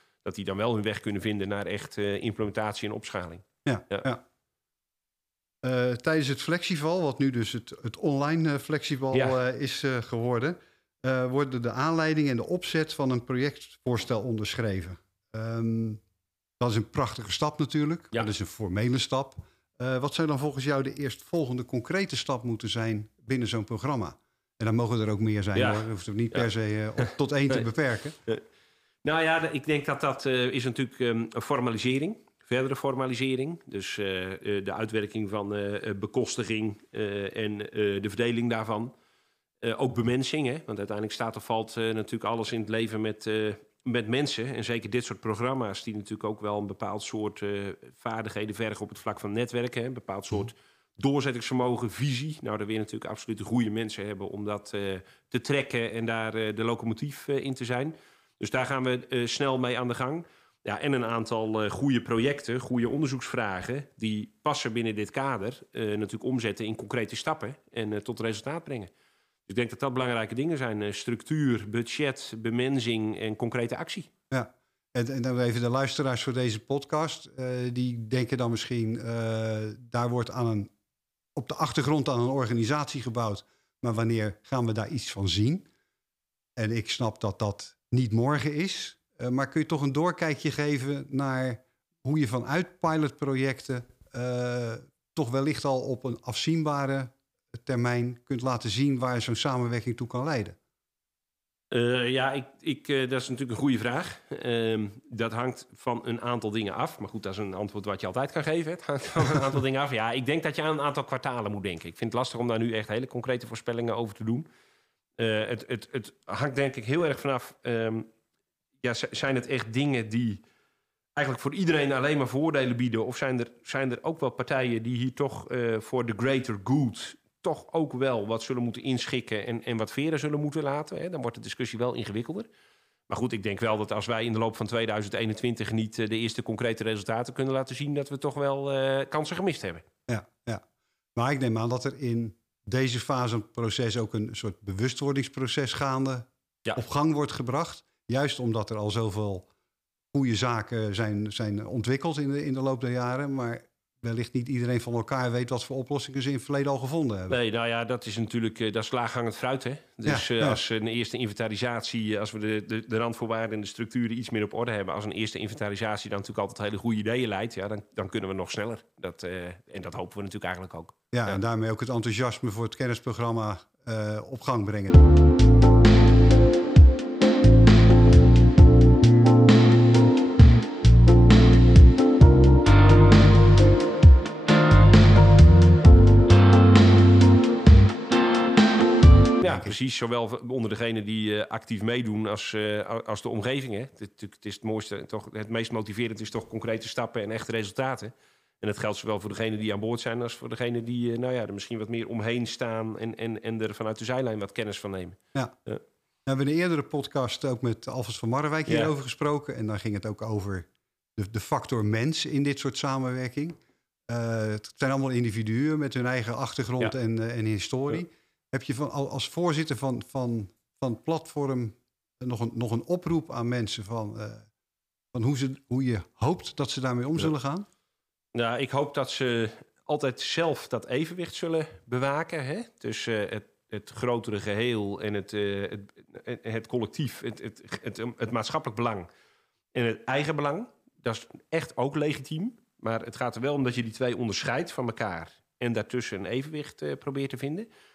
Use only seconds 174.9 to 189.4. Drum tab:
HH |xxxxxxxxxxxxxxxx|xxxxxxxxxxxxxxxx|xxxxxxxxxxxxxxxx|xxxxxxxxxxxxxxxx|
SD |----o-----o-o---|----o---o---o---|----o-----o-o---|----o---o---o---|
BD |o-------o-----o-|o-------o-----o-|o-------o-----o-|o-------o-----o-|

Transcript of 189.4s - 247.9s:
Ja, precies. Zowel onder degenen die uh, actief meedoen als, uh, als de omgeving. Hè. Het, het, is het mooiste, toch, het meest motiverend is toch concrete stappen en echte resultaten. En dat geldt zowel voor degenen die aan boord zijn als voor degenen die nou ja, er misschien wat meer omheen staan en, en, en er vanuit de zijlijn wat kennis van nemen. Ja. ja. We hebben in een eerdere podcast ook met Alfons van Marrewijk hierover gesproken. En dan ging het ook over de, de factor mens in dit soort samenwerking. het zijn allemaal individuen met hun eigen achtergrond en, en historie. Heb je van, als voorzitter van, van, van het platform nog een, nog een oproep aan mensen van, uh, van hoe, ze, hoe je hoopt dat ze daarmee om zullen gaan? Nou, ik hoop dat ze altijd zelf dat evenwicht zullen bewaken. Hè? Tussen het, het grotere geheel en het, uh, het, het, collectief, het, het, het, maatschappelijk belang en het eigen belang. Dat is echt ook legitiem. Maar het gaat er wel om dat je die twee onderscheidt van elkaar. En daartussen een evenwicht probeert te vinden.